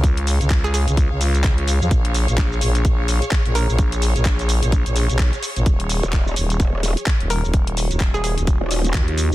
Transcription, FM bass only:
X:1
M:4/4
L:1/16
Q:"Swing 16ths" 1/4=128
K:Ebm
V:1 name="FM bass" clef=bass
D,,3 D,,4 D,,2 D,,3 D,,3 F,, | B,,,3 B,,,3 B,,,2 B,,,3 z2 B,,,2 B,,,- | B,,,3 B,,,4 B,,,2 B,,,2 C,,2 z2 B,,, | z6 E,,,2 z4 z E,,,2 E,,,- |
E,,,3 E,,,4 E,,,2 z3 E,,3 z |]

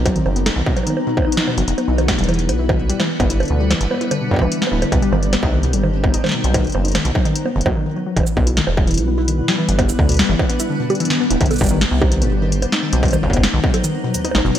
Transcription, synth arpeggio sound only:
X:1
M:4/4
L:1/16
Q:1/4=148
K:Em
V:1 name="Synth arpeggio sound" clef=bass
F, ^D, z B, ^D D, B,, F, D, z B,, ^D,, D D B,, F, | z B, E ^D, B,, G, E, z B, E D, B,, G, E, z B, | E D, B,, G, E, z B, E D, B,, G, E, z B, E D, | B,, G, _E, z B, _E E, B,, G, E, z B, E E, B,, G, |
^D, z B, ^D D, B,, F, D, z B, D, F, D, D, F, F, | E, z B, E ^D, B,, G, E, z B, E D, B,, G, E, z | B, E D, B,, G, E, z B, E D, B,, G, E, z B, E | _E, B,, G, E, z B, _E E, B,, G, E, z B, E E, B,, |
F, ^D, z B, ^D D, B,, F, D, z B,, ^D,, D D B,, F, |]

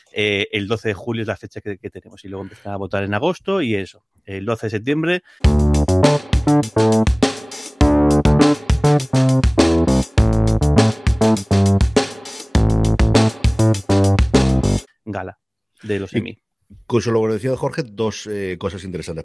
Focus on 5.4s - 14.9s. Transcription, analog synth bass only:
X:1
M:4/4
L:1/16
Q:1/4=101
K:Ador
V:1 name="Analog synth bass" clef=bass
D,,3 F,, D, z D, D, A,, A,,2 z4 z | D,,3 D,, D, z D, D, C, C,2 z E,,2 C,, z | A,,,3 D,, A,, z A,, A,, G,, G,,2 z4 z | A,,,3 A,,, A,, z A,, A,, G,, G,,2 z C,,2 G,,, z |]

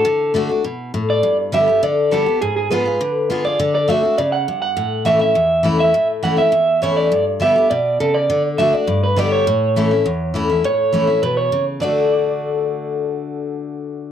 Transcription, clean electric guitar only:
X:1
M:4/4
L:1/8
Q:1/4=204
K:D
V:1 name="Clean electric guitar"
A2 z4 z d- | d z e2 d2 A2 | ^G G B4- B d- | d d e2 d f2 f- |
f2 e e3 z e- | e z f e3 c d- | d z e2 d2 A d- | d z e d2 B d c- |
c6 z2 | c4 B c2 z | d8- | d8 |]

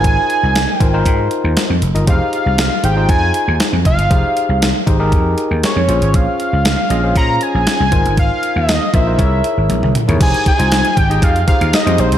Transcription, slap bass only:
X:1
M:4/4
L:1/16
Q:1/4=118
K:Fm
V:1 name="Slap bass" clef=bass
A,,, z2 C,,2 z A,,,2 A,,2 z E,, z F,, F,,, G,,, | F,,, z2 C,,2 z A,,,2 F,,2 z E,, z F,, F,,, G,,, | F,,, z2 C,,2 z A,,,2 F,,2 z E,, z F,, B,,, A,,, | B,,, z2 D,,2 z B,,,2 B,,2 z B,,, z C,, A,,, G,,, |
A,,, z2 E,,2 z B,,,2 C,,2 z A,,, B,,, C,, z E,, | F,,, z2 C,,2 z A,,,2 F,,2 z E,, z F,, B,,, C,, |]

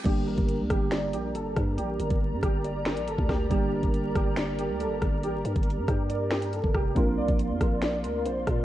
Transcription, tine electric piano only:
X:1
M:4/4
L:1/8
Q:1/4=139
K:Gm
V:1 name="Tine electric piano"
[G,B,DG]8- | [G,B,DG]8 | [G,B,DG]8- | [G,B,DG]8 |
[B,CDF]8 |]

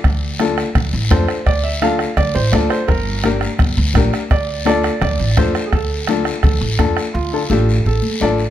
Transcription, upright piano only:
X:1
M:4/4
L:1/8
Q:1/4=169
K:Dm
V:1 name="Upright piano"
z2 [DFA] z3 [DFA] z | z2 [DFA] z3 [DFA] z | z2 [DGB] z3 [DGB] z | z2 [DFA] z3 [DFc] z |
z2 [DFA] z3 [DFA] z | z [DFA] [DFG] z3 [DFA] z |]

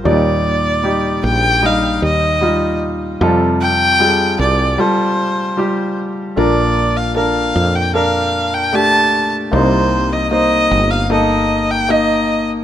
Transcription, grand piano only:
X:1
M:4/4
L:1/8
Q:1/4=76
K:Bb
V:1 name="Grand piano"
[F,G,Ed]2 [G,EG]2 [G,Ee]2 [G,EF]2 | [G,FA]2 [G,F_A=A]2 [G,FA]2 [G,FG]2 | [DAB]2 [DAB]2 [DAB]2 [A,DG]2 | [B,Ec]2 [B,Ec]2 [B,EA]2 [B,Ee]2 |]
V:2 name="Grand piano" clef=bass
B,,3 z4 z | C,3 z4 z | [B,,F,]3 z4 z | [C,G,]3 z4 z |]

